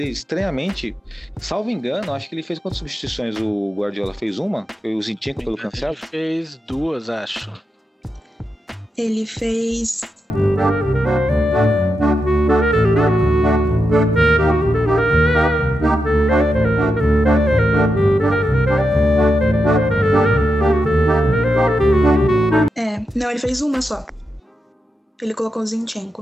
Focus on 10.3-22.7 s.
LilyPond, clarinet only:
\new Staff \with { instrumentName = "Clarinet" } { \time 2/4 \tempo 4 = 126 g'8 a'16 bes'16 g'16 bes'16 c''8 | d''4. r8 | fis'8 a'16 bes'16 a'16 g'16 a'16 fis'16~ | fis'4. r8 |
bes'8 g'16 fis'16 g'16 a'16 g'16 bes'16~ | bes'4. r8 | a'8 c''16 d''16 c''16 bes'8 r32 bes'32 | a'8 c''16 d''16 c''16 bes'8 r16 |
g'8 a'16 bes'16 a'16 bes'16 c''16 d''16~ | d''4 c''16 d''8 c''16 | bes'16 a'8 bes'16 a'8 g'16 fis'16 | a'4 bes'16 c''8 a'16 |
g'16 fis'8 g'16 fis'8 ees'16 d'16 | }